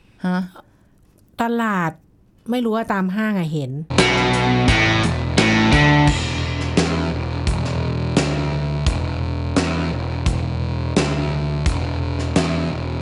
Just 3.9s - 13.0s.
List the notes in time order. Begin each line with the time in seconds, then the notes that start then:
3.98 B1 B2, snare, closed hi-hat
4.16 snare
4.33 closed hi-hat
4.68 A1 A2, kick, closed hi-hat
5.03 E1 E2, closed hi-hat
5.37 A1 A2, snare, closed hi-hat
5.73 D2 D3, kick, closed hi-hat
6.07 E1, kick, crash
6.60 snare
6.77 E2, snare, closed hi-hat
7.12 E1
7.47 E1, kick, closed hi-hat
7.65 snare
8.17 D2, snare, closed hi-hat
8.86 E1, kick, closed hi-hat
9.56 E2, snare, closed hi-hat
9.91 E1
10.26 E1, kick, closed hi-hat
10.96 D2, snare, closed hi-hat
11.66 E1, kick, closed hi-hat
12.19 snare
12.36 E2, snare, closed hi-hat
12.71 E1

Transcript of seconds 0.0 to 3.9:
ฮะตลาดไม่รู้ว่าตามห้างอะเห็น